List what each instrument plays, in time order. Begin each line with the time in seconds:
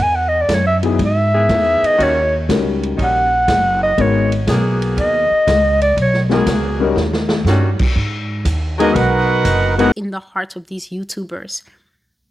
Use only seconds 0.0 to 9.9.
0.00 upright bass E2, clarinet G#5
0.15 clarinet F#5
0.29 clarinet D#5
0.41 clarinet D5
0.49 upright bass F#2, kick, snare, hi-hat pedal, ride
0.54 clarinet C#5
0.67 clarinet E5
0.83 grand piano F#3 B3 D#4 E4 G#4, ride
0.99 upright bass G#2, kick, ride
1.04 clarinet E5
1.34 saxophone section D#3 E3 B3 G#4
1.49 upright bass E2, kick, snare, hi-hat pedal, ride
1.82 muted upright bass stroke, ride
1.86 clarinet D#5
1.97 upright bass D#2, saxophone section D#3 G3 C#4 F#4, kick, ride
2.03 clarinet C#5
2.49 upright bass C#2, grand piano G3 C#4 D#4 F#4 A#4, kick, snare, hi-hat pedal, ride
2.83 ride
2.97 upright bass A#1, saxophone section D#3 G3 C#4 D#4, kick, ride
3.03 clarinet F#5
3.48 upright bass F#1, kick, snare, hi-hat pedal, ride
3.83 clarinet D#5
3.97 upright bass G#1, grand piano G#3 B3 D#4 F#4 A#4, clarinet C#5, kick, ride
4.32 ride
4.47 upright bass B1, saxophone section F#3 A#3 B3 G#4, kick, snare, hi-hat pedal, ride
4.82 ride
4.97 upright bass D#2, clarinet D#5, kick, ride
5.31 muted upright bass stroke
5.47 upright bass C#2, kick, snare, hi-hat pedal, ride
5.81 clarinet D5, ride
5.97 upright bass B1, kick, ride
6.02 clarinet C#5
6.14 snare
6.29 saxophone section F#3 A#3 B3 G#4, grand piano G#3 B3 D#4 F#4 A#4, snare
6.46 upright bass C#2, kick, snare, hi-hat pedal, ride
6.80 grand piano G3 C#4 D#4 F#4 A#4
6.96 upright bass D#2, snare
7.13 snare
7.29 snare
7.45 upright bass G2, saxophone section D#3 G3 C#4 F#4, snare, hi-hat pedal
7.79 muted upright bass stroke, kick, crash
7.96 upright bass G#2, kick
8.45 upright bass D#2, kick, hi-hat pedal, ride
8.78 saxophone section F#3 A#3 B3 G#4, trombone section F#3 B3 D#4, grand piano G#3 B3 D#4 F#4 A#4, trumpet section B3 F#4 A#4 D#5, ride
8.94 upright bass B1, trombone section B3 D#4 F#4, trumpet section D#4 A#4 B4 F#5, kick, ride
9.45 upright bass F#1, kick, hi-hat pedal, ride
9.76 saxophone section F#3 A#3 B3 G#4, grand piano G#3 B3 D#4 F#4 A#4, trombone section B3 D#4 F#4, trumpet section D#4 A#4 B4 F#5, ride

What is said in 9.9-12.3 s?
in the heart of these YouTubers